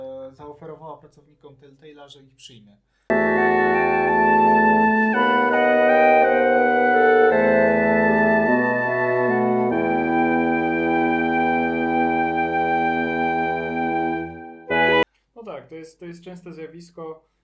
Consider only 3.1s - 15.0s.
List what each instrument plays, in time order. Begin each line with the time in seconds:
Already playing: bassoon E2, french horn A3, clarinet F#4, flute E5, oboe A5
3.38 flute F#5
3.75 flute G5
4.07 french horn A3, oboe A5, flute A5
5.13 bassoon D#2, french horn B3, oboe F#5, flute B5
5.50 clarinet D#5, oboe F#5, flute F#5
5.89 oboe G5, flute G5
6.23 french horn B3, clarinet C5, oboe F#5, flute F#5
6.59 clarinet B4
6.94 clarinet A4
7.31 bassoon E2, french horn A3, clarinet C5, flute E5, oboe A5
7.67 clarinet B4
8.07 clarinet G4
8.47 bassoon B2, french horn B3, clarinet F#4, flute D#5
8.87 french horn B3, flute E5
9.28 french horn A3, flute F#5
9.71 bassoon E2, french horn B3, clarinet E4, oboe G5, flute G5
14.69 bassoon E2, french horn G#4, clarinet B4, oboe B4, flute G#5
14.90 french horn E4, flute B5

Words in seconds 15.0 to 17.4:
No tak, to jest, to jest częste zjawisko